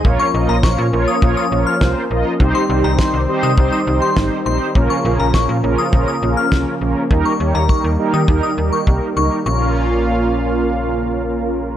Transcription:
<<
  \new Staff \with { instrumentName = "Synth bell" } { \time 4/4 \key bes \dorian \tempo 4 = 102 r16 des'''16 r16 bes''16 des'''16 r8 ees'''16 r16 ees'''16 r16 f'''8 r8. | r16 c'''16 r16 bes''16 c'''16 r8 ees'''16 r16 ees'''16 r16 c'''16 r8 c'''16 r16 | r16 des'''16 r16 bes''16 des'''16 r8 ees'''16 r16 ees'''16 r16 f'''8 r8. | r16 des'''16 r16 bes''16 des'''16 r8 ees'''16 r16 ees'''16 r16 des'''16 r8 des'''16 r16 |
des'''2. r4 | }
  \new Staff \with { instrumentName = "Analog polysynth" } { \time 4/4 \key bes \dorian <f' bes' des''>8 <f' bes' ees''>8 <f' bes' des''>8 <f' bes' des''>8 <f' bes' des''>8 <f' bes' des''>8 <f' bes' c''>8 <f' bes' ees''>8 | <ees' g' c''>8 <ees' g' c''>8 <ees' g' c''>8 <ees' g' c''>8 <ees' g' c''>8 <ees' g' c''>8 <ees' g' c''>8 <ees' g' c''>8 | <des' f' bes'>8 <des' f' bes'>8 <des' f' bes'>8 <des' f' bes'>8 <des' f' bes'>8 <des' f' bes'>8 <des' f' bes'>8 <des' f' bes'>8 | <ees' g' bes'>8 <ees' g' des''>8 <ees' g' bes'>8 <ees' g' bes'>8 <ees' g' bes'>8 <ees' g' bes'>8 <ees' g' bes'>8 <ees' g' bes'>8 |
<des' f' bes'>1 | }
  \new Staff \with { instrumentName = "Analog synth pad" } { \clef bass \time 4/4 \key bes \dorian << { des'1 | c'1 | bes1~ | bes1 |
<bes, bes des' f' f''>1 | } \\ { <f bes>1 | <ees g>1 | <des f>1 | <ees g>1 |
r1 | } >> }
  \new Staff \with { instrumentName = "FM bass" } { \clef bass \time 4/4 \key bes \dorian bes,,16 r16 bes,,16 bes,,16 bes,,16 bes,16 bes,,16 r16 bes,,16 r16 bes,,16 r16 c,16 r16 bes,,16 r16 | c,16 r16 c,16 c,16 r16 c,16 r16 c16 c,16 r16 c,16 r16 aes,,16 r16 bes,,16 r16 | bes,,16 r16 bes,,16 bes,,16 bes,,16 bes,16 bes,,16 r16 bes,,16 r16 bes,,16 r16 c,16 r16 bes,,16 r16 | ees,16 r16 ees,16 ees,16 r16 ees,16 r16 ees16 ees,16 r16 ees,16 r16 c,16 r16 des,16 r16 |
bes,,1 | }
  \new DrumStaff \with { instrumentName = "Drums" } \drummode { \time 4/4 bd4 <bd sn>4 bd4 <bd sn>4 | bd4 <bd sn>4 bd4 <bd sn>4 | bd4 <bd sn>4 bd4 <bd sn>4 | bd4 bd4 bd4 bd4 |
r4 r4 r4 r4 | }
>>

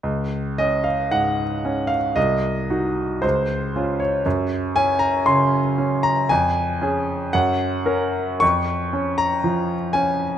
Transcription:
\new Staff \with { instrumentName = "Grand piano" } { \time 2/4 \key des \major \tempo 4 = 58 << { r8 ees''16 f''16 ges''8. f''16 | ees''4 c''8. des''16 | r8 aes''16 bes''16 c'''8. bes''16 | aes''4 ges''4 |
des'''8. bes''8. aes''8 | } \\ { des,8 des'8 aes,8 des'8 | c,8 <ees' ges'>8 des,8 <des' f'>8 | ges,8 des'8 des8 des'8 | f,8 <des' aes'>8 ges,8 <des' bes'>8 |
f,8 des'8 f8 des'8 | } >> }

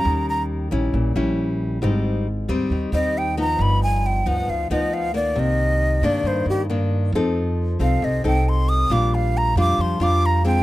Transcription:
<<
  \new Staff \with { instrumentName = "Flute" } { \time 4/4 \key c \minor \tempo 4 = 136 bes''8 bes''8 r2. | r2 r8 ees''8 g''8 bes''8 | b''8 aes''8 g''8 fis''8 f''8 ees''8 f''8 d''8 | ees''4. d''8 c''8 g'8 r4 |
r4. f''8 ees''8 g''8 c'''8 ees'''8 | d'''8 f''8 bes''8 d'''8 c'''8 d'''8 bes''8 g''8 | }
  \new Staff \with { instrumentName = "Nylon-string guitar" } { \time 4/4 \key c \minor << { <g des'>4. <g des' fes'>4 <g des' fes'>4. | <g c' ees'>4 r8 <g c' ees'>4 <g c' ees'>4 <f b ees'>8~ | <f b ees'>4. <f b ees'>4 <f b ees'>4 <ees bes>8~ | <ees bes>4. <ees bes d'>4. <ees bes d'>4 |
<c' ees' a'>4. <c' ees' a'>4 <c' ees' a'>4. | <g d' f'>4. <g d' f'>4 <g d' f'>4 <aes c' d'>8 | } \\ { ees2 bes,2 | aes,2 ees2 | g,2 r2 | c2 g,2 |
f2 c2 | bes,2 f2 | } >> }
  \new Staff \with { instrumentName = "Upright bass" } { \clef bass \time 4/4 \key c \minor ees,4. bes,,8 bes,,8 bes,,4. | aes,,4. ees,8 ees,8 ees,4. | g,,4. d,8 d,8 d,4. | c,4. g,8 g,8 g,4. |
f,4. c,8 c,8 c,4. | bes,,4. f,8 f,8 f,4. | }
>>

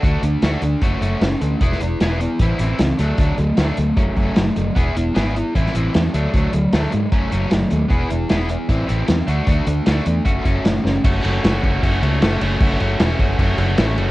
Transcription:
<<
  \new Staff \with { instrumentName = "Distorted electric guitar" } { \time 4/4 \key fis \minor \tempo 4 = 153 <a d' fis'>8 <a d'>8 <a d' fis'>8 <a d'>8 <a cis' fis'>8 <a cis' fis'>8 <a cis'>8 <a cis'>8 | <b e' gis'>8 <b e'>8 <b e' gis'>8 <b e'>8 <e c' e'>8 <e c' e'>8 <e c'>8 <fis a d'>8 | <fis a d'>8 <fis a>8 <fis a d'>8 <fis a>8 <fis a cis'>8 <fis a cis'>8 <fis a>8 <fis a>8 | <b e' gis'>8 <b e'>8 <b e' gis'>8 <b e'>8 <e c' e'>8 <e c' e'>8 <e c'>8 <fis a d'>8 |
<fis a d'>8 <fis a>8 <fis a d'>8 <fis a>8 <fis a cis'>8 <fis a cis'>8 <fis a>8 <fis a>8 | <b e' gis'>8 <b e'>8 <b e' gis'>8 <b e'>8 <e c' e'>8 <e c' e'>8 <e c'>8 <a d' fis'>8 | <a d' fis'>8 <a d'>8 <a d' fis'>8 <a d'>8 <a cis' fis'>8 <a cis' fis'>8 <a cis'>8 <a cis'>8 | <a cis' fis'>8 <a cis' fis'>8 <a cis' fis'>8 <a cis' fis'>8 <a cis' fis'>8 <a cis' fis'>8 <a cis' fis'>8 <a cis' fis'>8 |
<a cis' fis'>8 <a cis' fis'>8 <a cis' fis'>8 <a cis' fis'>8 <a cis' fis'>8 <a cis' fis'>8 <a cis' fis'>8 <a cis' fis'>8 | }
  \new Staff \with { instrumentName = "Fingered electric bass" } { \clef bass \time 4/4 \key fis \minor d,8 d,8 d,8 d,8 fis,,8 fis,,8 fis,,8 d,8 | e,,8 e,,8 e,,4 a,,8 a,,8 cis,8 d,8 | d,8 d,8 d,8 d,8 fis,,8 fis,,8 fis,,8 fis,,8 | e,,8 e,,8 gis,,4 a,,8 a,,8 e,8 d,8 |
d,8 d,8 d,8 gis,8 fis,,8 fis,,8 fis,,8 dis,8 | e,,8 e,,8 e,,4 a,,8 a,,8 e,8 d,8 | d,8 d,8 d,8 e,8 fis,,8 fis,,8 fis,,8 fis,,8 | fis,,8 fis,,8 fis,,8 fis,,8 fis,,8 cis,8 fis,,8 fis,,8 |
fis,,8 fis,,8 e,,8 fis,,8 fis,,8 fis,,8 a,,8 fis,,8 | }
  \new DrumStaff \with { instrumentName = "Drums" } \drummode { \time 4/4 <hh bd>8 hh8 <hh sn>8 hh8 <hh bd>8 hh8 <hh sn>8 hh8 | <hh bd>16 sn16 hh8 <hh sn>8 hh8 <hh bd>8 hh8 <hh sn>8 hh8 | <hh bd>8 hh8 <hh sn>8 hh8 <hh bd>8 <hh bd>8 <hh sn>8 hh8 | <hh bd>8 hh8 <hh sn>8 hh8 <hh bd>16 sn16 hh8 <hh sn>8 hh8 |
<hh bd>8 hh8 <hh sn>8 hh8 <hh bd>8 hh8 <hh sn>8 hh8 | <hh bd>8 hh8 <hh sn>8 hh8 <hh bd>8 hh8 <hh sn>8 hh8 | <hh bd>8 hh8 <hh sn>8 hh8 <hh bd>8 <hh bd>8 <hh sn>8 sn8 | <cymc bd>8 cymc8 <cymc sn>8 <cymc bd>8 <cymc bd>8 cymc8 <cymc sn>8 cymc8 |
<cymc bd>8 cymc8 <cymc sn>8 <cymc bd>8 <cymc bd>8 cymc8 <cymc sn>8 cymc8 | }
>>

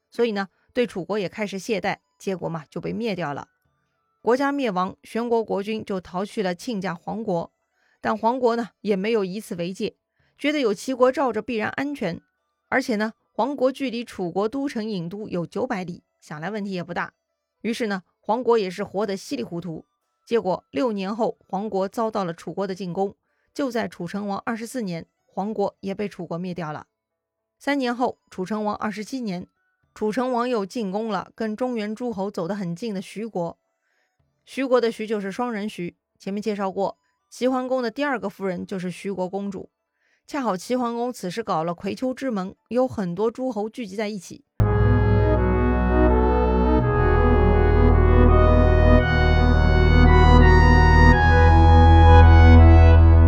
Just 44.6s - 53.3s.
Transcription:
<<
  \new Staff \with { instrumentName = "Pipe organ" } { \time 3/4 \key b \mixolydian \tempo 4 = 83 gis'4 fis'4 a'4 | gis'4. fis'8 dis''4 | \key b \major fis''4. b''8 ais''4 | gis''4. fis''8 e''8 r8 | }
  \new Staff \with { instrumentName = "Pipe organ" } { \time 3/4 \key b \mixolydian << { b,16 b16 fis16 dis'16 fis16 b16 fis16 dis'16 fis16 b16 fis16 dis'16 | dis,16 fis'16 b16 fis16 fis'16 b16 r16 b16 fis'16 b16 fis'16 b16 | \key b \major dis,16 fis'16 b16 fis16 fis'16 b16 fis'16 b16 fis'16 b16 fis'16 b16 | e,16 b'16 e'16 b16 e'16 b'16 e'16 b16 e'16 b'16 e'16 b16 | } \\ { b,,2. | dis,,2. | dis,,2. | e,,2. | } >> }
>>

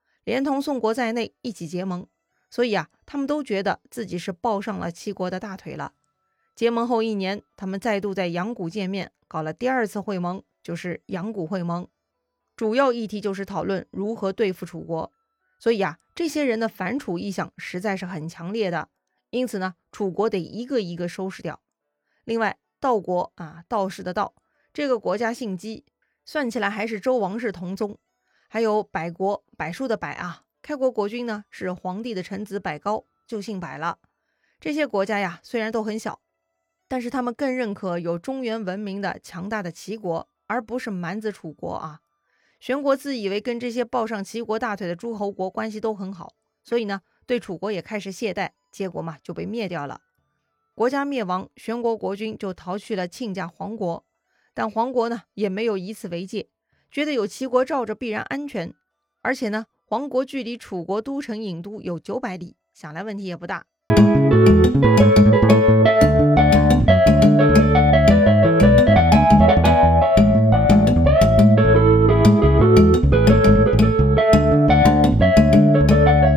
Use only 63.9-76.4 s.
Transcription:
<<
  \new Staff \with { instrumentName = "Clean electric guitar" } { \time 12/8 \key a \major \tempo 4. = 116 <e' gis'>4 <fis' a'>4 r8 <gis' b'>8 <a' cis''>4 <gis' b'>8 <a' cis''>4 <a' e''>8~ | <a' e''>4 <d'' fis''>4 r8 <cis'' e''>4. <a' cis''>8 <a' d''>8 <d'' fis''>8 <cis'' e''>8 | <b' d''>8 <cis'' e''>8 <a' cis''>8 <b' d''>8. <cis'' e''>16 <d'' fis''>8 <e'' gis''>8. <cis'' e''>16 <a' cis'' d'' fis''>8 <b' d'' e'' gis''>4 <cis'' e''>8~ | <cis'' e''>4 <d'' fis''>4. <cis'' e''>4. <a' cis''>8 <e' a'>4 <e' gis'>8~ |
<e' gis'>8 <e' gis'>8 <fis' a'>4 r8 <gis' b'>8 <a' cis''>4 <gis' b'>8 <a' cis''>4 <a' e''>8~ | <a' e''>4 <d'' fis''>4 r8 <cis'' e''>4. <a' cis''>8 <a' d''>8 <d'' fis''>8 <cis'' e''>8 | }
  \new Staff \with { instrumentName = "Steel-string acoustic guitar" } { \time 12/8 \key a \major gis4 r8 gis8 b4 a8 gis4 a4 r8 | d'4 r8 a8 b4 a8 gis4 a4 r8 | gis4 r8 gis8 b4 a8 gis4 b4 r8 | gis4 r8 gis8 b4 r8 gis4 r4. |
gis4 r8 gis8 b4 a8 gis4 a4 r8 | a4 r4 b4 a8 gis4 a4 r8 | }
  \new Staff \with { instrumentName = "Fingered electric bass" } { \clef bass \time 12/8 \key a \major a,16 r16 cis8 a,8 e,8 r16 cis16 a,8 gis,16 r16 gis,16 a,16 r16 a,8 r16 a,8 r8 | d,8 d8 d,8 d,8. a,,16 fis,16 r16 d,8 d8. d,4.~ d,16 | e,16 r16 gis,8 e8 b,,8 r16 gis,16 e,8 d,16 r16 d,16 e,16 r16 e,8 r16 e,8 r8 | a,,8 a,8 a,,8 a,,8. e,16 cis,16 r16 a,,8 a,8. a,,4.~ a,,16 |
a,16 r16 cis,8 a,8 e,8 r16 cis,16 a,,8 gis,,16 r16 gis,,16 a,,16 r16 a,,8 r16 cis,8 r8 | d,8 d8 d,8 d,8. a,,16 fis,16 r16 d,8 d8. d,4.~ d,16 | }
>>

